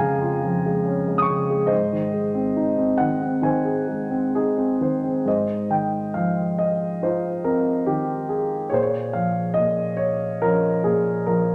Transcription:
grand piano
Already playing: F2 F3 G#3 C#4 G#4 F5 G#5 A#5
0.00 C#3
0.21 F4
0.44 F3
0.66 G#3
0.86 C#4
1.08 G#3
1.18 D#6
1.22 C#6
1.30 C#3
1.50 G#3
1.67 G#2 C5 D#5
1.93 D#3
2.14 G#3
2.34 C4
2.56 D#4
2.78 C4
2.98 D#3 F#5
3.22 C4
3.42 D#3 C5 G#5
3.65 G#4
3.88 G#3
4.11 C4
4.35 D#4 G#4
4.58 C4
4.80 D#3 C5
5.04 C4
5.25 G#2 C5 D#5
5.70 D#3 G5
6.14 F3 F5
6.58 D#5
7.02 D#4 F4 C5
7.44 C4 A#4
7.86 D#3 G4
8.29 G#4
8.70 A#2 G#4 C#5
8.74 C5
8.82 C#5
9.13 F3 F5
9.54 A#2 D#5
9.97 C#5
10.42 F3 C#4 A#4
10.84 A#2 G#4
11.27 F3 A#4

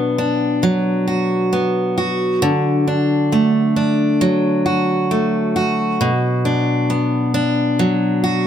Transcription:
steel-string acoustic guitar
Already playing: B2 F#3 B3 D4 F#4
0.18 D4
0.63 F#3
1.07 F#4
1.53 B3
1.98 F#4
2.42 D3
2.88 D4
3.32 A3
3.76 D4
4.21 F#3
4.66 F#4
5.11 A3
5.56 F#4
6.01 B2
6.45 D4
6.90 B3
7.34 D4
7.79 F#3
8.24 F#4

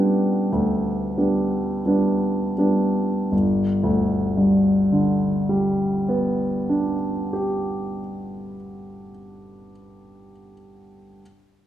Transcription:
grand piano
Already playing: G2 G3 B3 D4 B4 D5 F#5 G5
0.52 D2
1.18 G3 B3 D4
1.86 G3 B3 D4
2.58 G3 B3 D4
3.32 G1
3.83 D2
4.37 G2
4.92 D3
5.49 G3
6.09 B3
6.69 D4
7.33 G4

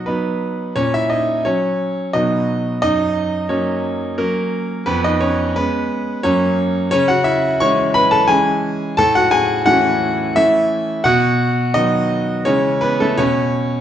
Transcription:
grand piano
0.06 F#3 B3 D#4 B4
0.76 A#2 C#4 C#5
0.94 E4 E5
1.10 D#4 D#5
1.45 F#3 C#4 C#5
2.13 B2 F#3 B3 D#4 D#5
2.82 F#2 D#4 D#5
3.49 F#3 A#3 C#4 C#5
4.18 F#3 A#3 C#4 A#4
4.86 F2 B3 B4
5.04 D#4 D#5
5.21 C#4 C#5
5.56 G#3 B3 C#4 B4
6.23 F#2 F#3 A#3 C#4 C#5
6.91 C#3 C#4 C#5
7.08 F#4 F#5
7.24 E4 E5
7.60 E3 G#3 C#4 C#5 C#6
7.94 B4 B5
8.11 A4 A5
8.28 E3 G#3 C#4 G#4 G#5
8.97 A2 A4 A5
9.15 F#4 F#5
9.31 G#4 G#5
9.66 E3 A3 C#4 F#4 F#5
10.36 E3 A3 C#4 E4 E5
11.04 B2 F#4 F#5
11.74 D#3 F#3 B3 D#4 D#5
12.45 C#3 E3 G#3 C#4 C#5
12.81 B3 B4
13.00 A3 A4
13.18 B2 C#4 C#5

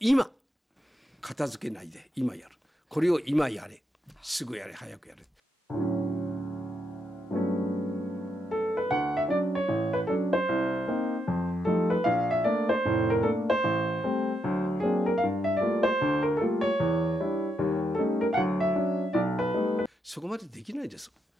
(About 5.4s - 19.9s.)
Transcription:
upright piano
5.70 D2 A2
5.76 F#3 C#4
7.30 G2 F#3 A3
7.35 B3 C#4
8.51 A4
8.77 B4
8.91 D2 F#5
9.17 E5
9.28 F#3 C#4 D4 D5
9.55 C#5
9.69 A1
9.93 B4
10.07 F#3 C#4 D4 A4
10.33 C5
10.49 C2
10.88 A#3 C4 D#4
11.28 F2
11.65 F3 G3 A3 D#4 A4
11.90 B4
12.04 A#1 F5
12.31 E5
12.44 A3 A#3 D4 D5
12.69 C5
12.85 F1 A2
13.10 A#4
13.23 A3 A#3 D4 A4
13.50 C5
13.64 A1
14.04 G3 A3 C4
14.44 D2 F#3
14.80 F#3 A#3 C4 D4 G#4
15.06 A#4
15.18 F5
15.23 G2
15.44 E5
15.57 G3 D5
15.61 A3 A#3 F4
15.83 C5
16.01 D2 D3
16.23 A#4
16.37 A3 A4
16.41 G3 A#3 F4
16.61 C#5
16.80 E2
17.20 G3 D4 E4
17.59 D#2 G3
17.95 G3 A3 A4
17.99 C#4 D#4
18.21 A#4
18.33 F5 F#5
18.37 D2 F#3
18.60 E5
18.75 F#3 C#4 D4
19.13 B1 D5
19.39 B4
19.54 G3 A3 B3 D#4
19.79 B4

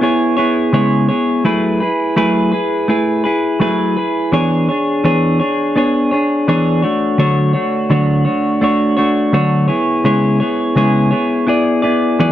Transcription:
clean electric guitar
0.01 B3 E4 G#4 C#5
0.37 B3 E4 G#4 C#5
0.73 C#3 G#3 B3 E4 G#4 C#5
1.09 B3 E4 G#4 C#5
1.44 F#3 A3 E4 G#4 B4
1.80 E4 G#4 B4
2.16 F#3 A3 E4 G#4 B4
2.52 E4 G#4 B4
2.88 A3 E4 G#4 B4
3.24 E4 G#4 B4
3.60 F#3 A3 E4 G#4 B4
3.97 E4 G#4 B4
4.32 E3 B3 D4 G#4 C#5
4.69 D4 G#4 C#5
5.04 E3 B3 D4 G#4 C#5
5.40 D4 G#4 C#5
5.76 B3 D4 G#4 C#5
6.11 D4 G#4 C#5
6.48 E3 B3 D4 G#4 C#5
6.82 A3 D4 F#4 C#5
7.18 D3 F#3 A3 D4 F#4 C#5
7.53 A3 D4 F#4 C#5
7.90 D3 F#3 A3 D4 F#4 C#5
8.25 A3 D4 F#4 C#5
8.61 A3 D4 F#4 C#5
8.97 A3 D4 F#4 C#5
9.33 D3 F#3 A3 D4 F#4 C#5
9.68 B3 E4 G#4 C#5
10.04 C#3 G#3 B3 E4 G#4 C#5
10.40 B3 E4 G#4 C#5
10.75 C#3 G#3 B3 E4 G#4 C#5
11.11 B3 E4 G#4 C#5
11.47 B3 E4 G#4 D5
11.82 B3 E4 G#4 D5
12.19 E3 F#3 B3 E4 G#4 D5

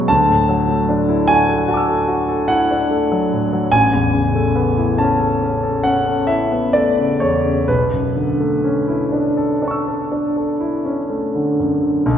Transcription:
grand piano
Already playing: B2 F#3 G#3 C#4 E4 F#4 G#4 C#6
0.08 D2 A5
0.29 A2
0.49 F#3
0.69 A3
0.89 D4
1.09 E4
1.28 F#4 G#5
1.49 A4
1.68 F#4 F#5 A5
1.74 D6 E6
1.88 A4
2.08 F#4
2.29 A4
2.48 E4 F#5
2.71 D4
2.91 A3
3.12 F#3
3.33 A2
3.53 F#3
3.72 A1 G#5
3.93 E2
4.14 C#3
4.35 A3
4.56 B3
4.78 E4
4.98 C#4 A5
5.20 A4
5.42 C#4
5.63 A4
5.84 C#4 F#5
6.06 A4
6.27 E4 E5
6.52 B3
6.73 A3 D5
6.98 C#3
7.20 E2 C#5
7.45 C#3
7.68 B1 B4
7.93 F#2
8.16 D3
8.40 A3
8.64 C#4
8.88 E4
9.12 D4
9.37 A4
9.62 D4 D5 A5
9.68 C#6 E6
9.88 A4
10.12 D4
10.37 A4
10.60 E4
10.85 C#4
11.10 A3
11.35 D3
11.59 F#2
11.83 D3
12.06 B1

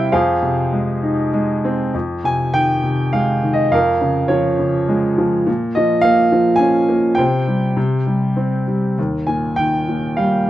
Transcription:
grand piano
Already playing: C3 G3 C4 E4 G4 C5 E5 F5 G5
0.12 F2 G#4 C5 F5
0.43 C3
0.73 G#3
1.02 D#4
1.33 G#3
1.65 C4
1.94 F2
2.24 C3 G#5
2.54 D#3 G5
2.83 C3
3.13 G#3 F5
3.43 D#3
3.53 D#5
3.72 F2 A#4 F5
4.01 C#3
4.28 F3 C#5
4.59 C#3
4.89 G#3
5.18 F3
5.47 A#2
5.75 F3 D#5
6.01 A#3 F5
6.32 F3
6.56 G#5
6.60 C#4
6.89 A#3
7.15 C3 C5 G5
7.48 G3
7.77 C3
8.07 G3
8.37 C4
8.68 G3
8.98 D#2
9.27 A#2 G#5
9.56 D#3 G5
9.89 A#2
10.17 G3 F5

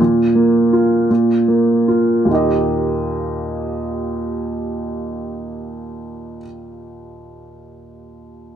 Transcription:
upright piano
0.00 A#2
0.35 A#3
0.73 F4
1.10 A#2
1.48 A#3
1.88 F4
2.25 D#2 A#2 A#3
2.31 D#4 G4 D#5

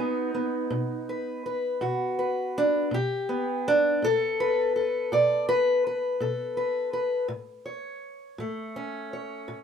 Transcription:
steel-string acoustic guitar
Already playing: B2 B3 D#4 F#4
0.35 B3
0.70 B2
1.09 B4
1.46 B4
1.81 B2 F#4
2.19 B4
2.58 D4
2.91 B2 G4
3.29 B3
3.68 D4
4.02 B2 A4
4.40 B4
4.76 A4
5.12 B2 D5
5.49 B4
5.87 B4
6.20 B2 A4
6.57 B4
6.93 B4
7.28 A2
7.66 C#5
8.38 A2 A3
8.76 C#4
9.13 C#5
9.48 A2

